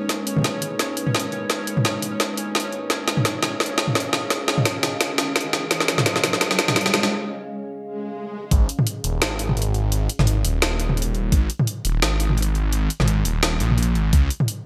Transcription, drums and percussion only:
0.09 kick medium
0.09 snare medium
0.09 closed hi-hat medium
0.27 closed hi-hat medium
0.37 mid tom medium
0.39 mid tom medium
0.42 kick medium
0.42 snare medium
0.42 closed hi-hat medium
0.42 mid tom soft
0.62 closed hi-hat medium
0.79 kick loud
0.79 snare medium
0.79 closed hi-hat medium
0.97 closed hi-hat medium
1.07 mid tom medium
1.15 kick loud
1.15 snare medium
1.15 closed hi-hat soft
1.20 closed hi-hat medium
1.32 closed hi-hat soft
1.50 kick medium
1.50 snare medium
1.50 closed hi-hat medium
1.67 closed hi-hat medium
1.77 mid tom medium
1.85 kick medium
1.85 snare medium
1.85 closed hi-hat medium
2.02 closed hi-hat medium
2.20 kick loud
2.20 snare medium
2.20 closed hi-hat medium
2.37 closed hi-hat medium
2.55 kick loud
2.55 snare medium
2.55 closed hi-hat soft
2.60 closed hi-hat medium
2.72 closed hi-hat soft
2.90 kick loud
2.90 snare medium
2.90 closed hi-hat medium
3.08 snare medium
3.08 closed hi-hat medium
3.17 mid tom medium
3.25 kick medium
3.25 snare medium
3.25 closed hi-hat medium
3.43 snare medium
3.43 closed hi-hat medium
3.60 kick loud
3.60 snare medium
3.60 closed hi-hat soft
3.63 closed hi-hat soft
3.66 closed hi-hat medium
3.78 snare medium
3.78 closed hi-hat medium
3.88 mid tom medium
3.95 kick loud
3.95 snare medium
3.95 closed hi-hat soft
4.00 closed hi-hat medium
4.13 snare medium
4.13 closed hi-hat soft
4.30 kick loud
4.30 snare medium
4.30 closed hi-hat medium
4.48 snare medium
4.48 closed hi-hat medium
4.58 mid tom medium
4.65 kick loud
4.65 snare medium
4.65 closed hi-hat medium
4.83 snare medium
4.83 closed hi-hat medium
5.01 kick loud
5.01 snare medium
5.01 closed hi-hat medium
5.18 snare medium
5.18 closed hi-hat medium
5.36 kick loud
5.36 snare medium
5.36 closed hi-hat soft
5.41 closed hi-hat medium
5.53 snare medium
5.53 closed hi-hat soft
5.71 kick loud
5.71 snare medium
5.71 closed hi-hat medium
5.80 snare medium
5.88 snare medium
5.88 closed hi-hat medium
5.98 snare medium
5.98 mid tom medium
6.06 kick loud
6.06 snare loud
6.06 closed hi-hat medium
6.16 snare medium
6.24 snare loud
6.24 closed hi-hat medium
6.33 snare medium
6.41 kick loud
6.41 snare loud
6.41 closed hi-hat medium
6.51 snare medium
6.59 snare loud
6.59 closed hi-hat medium
6.68 snare medium
6.68 mid tom medium
6.76 kick loud
6.76 snare loud
6.76 closed hi-hat soft
6.81 closed hi-hat medium
6.86 snare medium
6.94 snare loud
6.94 closed hi-hat soft
7.03 snare medium
8.51 kick loud
8.51 closed hi-hat medium
8.69 closed hi-hat medium
8.79 mid tom medium
8.87 closed hi-hat medium
9.04 closed hi-hat medium
9.22 snare loud
9.22 closed hi-hat medium
9.39 closed hi-hat medium
9.49 mid tom medium
9.57 closed hi-hat medium
9.62 closed hi-hat medium
9.74 closed hi-hat soft
9.92 closed hi-hat medium
10.09 closed hi-hat medium
10.19 snare soft
10.19 mid tom medium
10.27 closed hi-hat medium
10.45 closed hi-hat medium
10.62 snare loud
10.62 closed hi-hat medium
10.80 closed hi-hat medium
10.89 mid tom medium
10.97 closed hi-hat medium
11.02 closed hi-hat medium
11.15 closed hi-hat soft
11.32 kick loud
11.32 closed hi-hat medium
11.50 closed hi-hat medium
11.60 mid tom medium
11.67 closed hi-hat medium
11.85 closed hi-hat medium
12.02 snare loud
12.02 closed hi-hat medium
12.20 closed hi-hat medium
12.30 mid tom medium
12.38 closed hi-hat medium
12.42 closed hi-hat medium
12.55 closed hi-hat soft
12.73 closed hi-hat medium
12.90 closed hi-hat medium
13.00 snare soft
13.00 mid tom medium
13.08 closed hi-hat medium
13.25 closed hi-hat medium
13.43 snare loud
13.43 closed hi-hat medium
13.60 closed hi-hat medium
13.70 mid tom medium
13.78 closed hi-hat soft
13.83 closed hi-hat medium
13.95 closed hi-hat soft
14.13 kick loud
14.13 closed hi-hat medium
14.30 closed hi-hat medium
14.40 mid tom medium
14.48 closed hi-hat medium

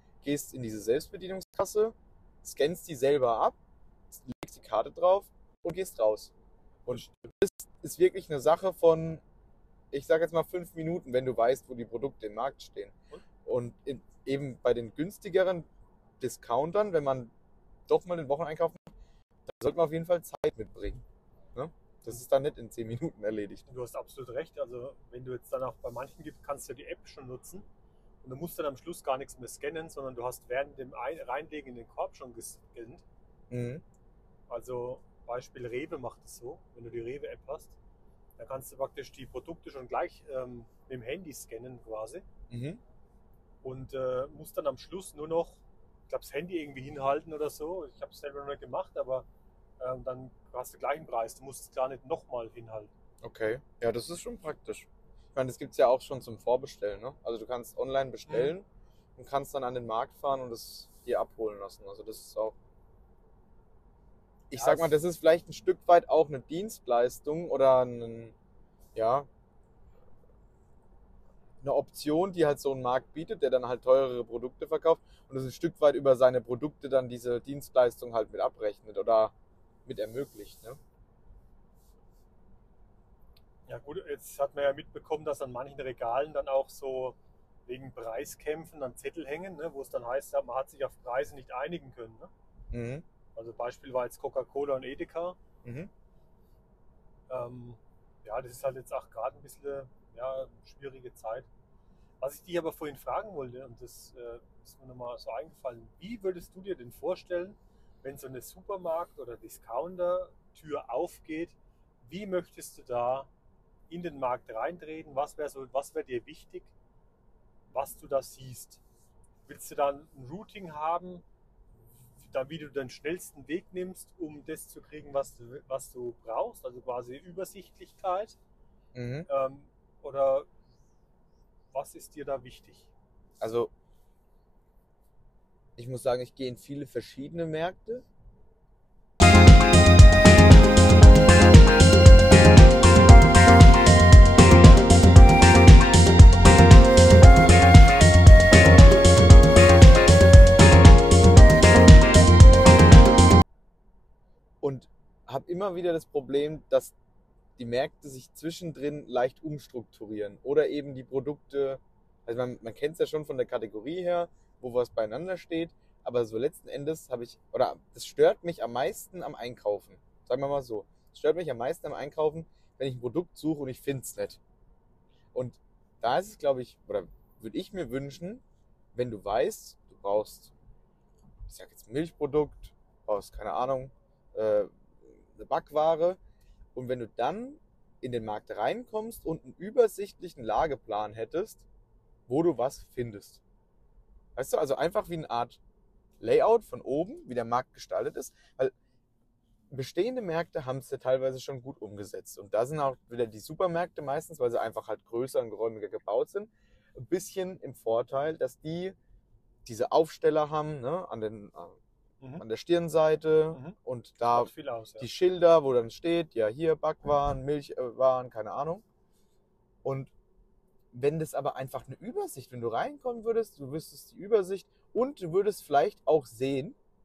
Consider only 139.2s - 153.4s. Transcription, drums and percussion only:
139.22 open hi-hat loud
139.35 closed hi-hat soft
139.47 kick loud
139.47 snare loud
139.47 closed hi-hat loud
139.61 closed hi-hat soft
139.73 open hi-hat loud
139.73 high conga medium
139.86 closed hi-hat soft
139.99 kick loud
139.99 closed hi-hat loud
140.12 closed hi-hat soft
140.25 snare medium
140.25 open hi-hat loud
140.25 high bongo medium
140.25 low conga medium
140.38 closed hi-hat soft
140.38 high conga loud
140.51 kick loud
140.51 snare loud
140.51 closed hi-hat medium
140.63 closed hi-hat soft
140.63 high bongo medium
140.77 open hi-hat loud
140.89 closed hi-hat soft
140.89 high bongo medium
140.89 low conga medium
141.02 kick loud
141.02 closed hi-hat medium
141.15 closed hi-hat soft
141.15 high conga loud
141.29 open hi-hat loud
141.42 closed hi-hat soft
141.54 kick loud
141.54 snare loud
141.54 closed hi-hat medium
141.67 closed hi-hat soft
141.80 open hi-hat loud
141.80 high conga medium
141.93 closed hi-hat soft
141.93 high bongo medium
142.06 kick loud
142.06 closed hi-hat medium
142.19 closed hi-hat soft
142.31 snare medium
142.31 open hi-hat loud
142.31 high bongo medium
142.31 low conga medium
142.45 closed hi-hat soft
142.45 high conga loud
142.57 kick loud
142.57 snare loud
142.57 closed hi-hat medium
142.71 closed hi-hat soft
142.83 open hi-hat loud
142.96 closed hi-hat soft
142.96 low conga medium
143.09 kick loud
143.09 closed hi-hat medium
143.22 closed hi-hat soft
143.22 high conga loud
143.35 open hi-hat loud
143.48 closed hi-hat soft
143.60 kick loud
143.60 snare loud
143.60 closed hi-hat medium
143.74 closed hi-hat soft
143.86 open hi-hat loud
143.86 high conga medium
144.00 closed hi-hat soft
144.12 kick loud
144.12 closed hi-hat medium
144.25 closed hi-hat soft
144.38 snare medium
144.38 open hi-hat loud
144.38 high bongo medium
144.38 low conga medium
144.51 closed hi-hat soft
144.51 high conga loud
144.64 kick loud
144.64 snare loud
144.64 closed hi-hat medium
144.77 closed hi-hat soft
144.77 high bongo medium
144.90 open hi-hat loud
145.03 closed hi-hat soft
145.03 high bongo medium
145.03 low conga medium
145.16 kick loud
145.16 closed hi-hat medium
145.29 closed hi-hat soft
145.29 high conga loud
145.42 open hi-hat loud
145.55 closed hi-hat soft
145.67 kick loud
145.67 snare loud
145.67 closed hi-hat medium
145.81 closed hi-hat soft
145.93 open hi-hat loud
145.93 high conga medium
146.06 closed hi-hat soft
146.06 high bongo medium
146.19 kick loud
146.19 closed hi-hat medium
146.33 closed hi-hat soft
146.45 snare medium
146.45 open hi-hat loud
146.45 high bongo medium
146.45 low conga medium
146.58 closed hi-hat soft
146.58 high conga loud
146.71 kick loud
146.71 snare loud
146.71 closed hi-hat medium
146.85 closed hi-hat soft
146.97 open hi-hat loud
147.10 closed hi-hat soft
147.10 low conga medium
147.23 kick loud
147.23 closed hi-hat medium
147.36 closed hi-hat soft
147.36 high conga loud
147.49 open hi-hat loud
147.62 closed hi-hat soft
147.74 kick loud
147.74 snare loud
147.74 closed hi-hat medium
147.88 closed hi-hat soft
148.01 open hi-hat loud
148.01 high conga medium
148.14 closed hi-hat soft
148.26 kick loud
148.26 closed hi-hat medium
148.40 closed hi-hat soft
148.52 snare medium
148.52 open hi-hat loud
148.52 high bongo medium
148.52 low conga medium
148.65 closed hi-hat soft
148.65 high conga medium
148.78 kick loud
148.78 snare loud
148.78 closed hi-hat medium
148.91 closed hi-hat soft
148.91 high bongo medium
149.05 open hi-hat loud
149.17 closed hi-hat soft
149.17 high bongo medium
149.17 low conga medium
149.30 kick loud
149.30 closed hi-hat medium
149.43 closed hi-hat soft
149.43 high conga medium
149.56 open hi-hat loud
149.69 closed hi-hat soft
149.82 kick loud
149.82 snare loud
149.82 closed hi-hat medium
149.95 closed hi-hat soft
150.08 open hi-hat loud
150.08 high conga medium
150.21 closed hi-hat soft
150.21 high bongo medium
150.33 kick loud
150.33 closed hi-hat medium
150.47 closed hi-hat soft
150.59 snare medium
150.59 open hi-hat loud
150.59 high bongo medium
150.59 low conga medium
150.72 closed hi-hat soft
150.72 high conga loud
150.85 kick loud
150.85 snare loud
150.85 closed hi-hat medium
150.98 closed hi-hat soft
151.11 open hi-hat loud
151.23 closed hi-hat soft
151.23 low conga medium
151.37 kick loud
151.37 closed hi-hat loud
151.50 closed hi-hat soft
151.50 high conga loud
151.63 open hi-hat loud
151.76 closed hi-hat soft
151.88 kick loud
151.88 snare loud
151.88 closed hi-hat medium
152.01 closed hi-hat soft
152.14 open hi-hat loud
152.14 high conga medium
152.27 closed hi-hat soft
152.40 kick loud
152.40 closed hi-hat medium
152.53 closed hi-hat soft
152.66 snare medium
152.66 open hi-hat loud
152.66 high bongo medium
152.66 low conga medium
152.79 closed hi-hat soft
152.79 high conga loud
152.92 kick loud
152.92 snare loud
152.92 closed hi-hat medium
153.05 closed hi-hat soft
153.05 high bongo medium
153.18 open hi-hat loud
153.30 closed hi-hat soft
153.30 high bongo medium
153.30 low conga medium

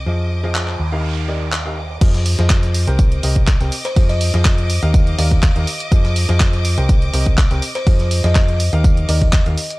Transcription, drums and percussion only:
0.55 clap loud
0.68 clap soft
1.52 clap loud
2.01 kick loud
2.01 closed hi-hat medium
2.01 crash loud
2.01 tambourine medium
2.14 snare medium
2.14 closed hi-hat soft
2.26 open hi-hat loud
2.26 tambourine medium
2.39 snare medium
2.39 closed hi-hat soft
2.50 kick loud
2.50 snare loud
2.50 clap loud
2.50 closed hi-hat medium
2.50 tambourine medium
2.63 snare soft
2.63 closed hi-hat soft
2.75 open hi-hat loud
2.75 tambourine medium
2.87 closed hi-hat soft
2.99 kick loud
2.99 closed hi-hat medium
2.99 tambourine medium
3.12 closed hi-hat soft
3.23 open hi-hat loud
3.23 tambourine medium
3.36 kick medium
3.36 closed hi-hat soft
3.47 kick loud
3.47 snare loud
3.47 clap loud
3.47 closed hi-hat medium
3.47 tambourine medium
3.61 snare soft
3.61 closed hi-hat soft
3.72 open hi-hat loud
3.72 tambourine medium
3.85 snare soft
3.85 closed hi-hat soft
3.96 kick loud
3.96 closed hi-hat medium
3.96 open hi-hat medium
4.09 snare soft
4.09 closed hi-hat soft
4.21 open hi-hat loud
4.21 tambourine medium
4.34 snare medium
4.34 closed hi-hat soft
4.45 kick loud
4.45 snare loud
4.45 clap loud
4.45 closed hi-hat medium
4.45 tambourine medium
4.58 closed hi-hat soft
4.70 open hi-hat loud
4.70 tambourine medium
4.83 closed hi-hat soft
4.94 kick loud
4.94 closed hi-hat medium
4.94 tambourine medium
5.07 closed hi-hat soft
5.18 open hi-hat loud
5.18 tambourine medium
5.31 kick medium
5.31 closed hi-hat soft
5.43 kick loud
5.43 snare loud
5.43 clap loud
5.43 closed hi-hat medium
5.43 tambourine medium
5.56 closed hi-hat soft
5.67 open hi-hat loud
5.67 tambourine medium
5.80 closed hi-hat soft
5.92 kick loud
5.92 closed hi-hat medium
5.92 tambourine medium
6.05 snare medium
6.05 closed hi-hat soft
6.16 open hi-hat loud
6.16 tambourine medium
6.29 snare medium
6.29 closed hi-hat soft
6.40 kick loud
6.40 snare loud
6.40 clap loud
6.40 closed hi-hat medium
6.40 tambourine medium
6.53 snare soft
6.53 closed hi-hat soft
6.65 open hi-hat loud
6.65 tambourine medium
6.78 closed hi-hat soft
6.89 kick loud
6.89 closed hi-hat medium
6.89 tambourine medium
7.02 closed hi-hat soft
7.14 open hi-hat loud
7.14 tambourine medium
7.26 kick medium
7.26 closed hi-hat soft
7.38 kick loud
7.38 snare loud
7.38 clap loud
7.38 closed hi-hat medium
7.38 tambourine medium
7.51 snare soft
7.51 closed hi-hat soft
7.62 open hi-hat loud
7.62 tambourine medium
7.75 snare soft
7.75 closed hi-hat soft
7.87 kick loud
7.87 closed hi-hat medium
7.87 open hi-hat medium
8.00 snare soft
8.00 closed hi-hat soft
8.11 open hi-hat loud
8.11 tambourine medium
8.24 snare medium
8.24 closed hi-hat soft
8.35 kick loud
8.35 snare loud
8.35 clap loud
8.35 closed hi-hat medium
8.35 tambourine medium
8.48 closed hi-hat soft
8.60 open hi-hat loud
8.60 tambourine medium
8.73 closed hi-hat soft
8.84 kick loud
8.84 closed hi-hat medium
8.84 tambourine medium
8.97 closed hi-hat soft
9.09 open hi-hat loud
9.09 tambourine medium
9.22 kick medium
9.22 closed hi-hat soft
9.33 kick loud
9.33 snare loud
9.33 clap loud
9.33 closed hi-hat medium
9.33 tambourine medium
9.46 closed hi-hat soft
9.57 open hi-hat loud
9.57 tambourine medium
9.70 closed hi-hat soft

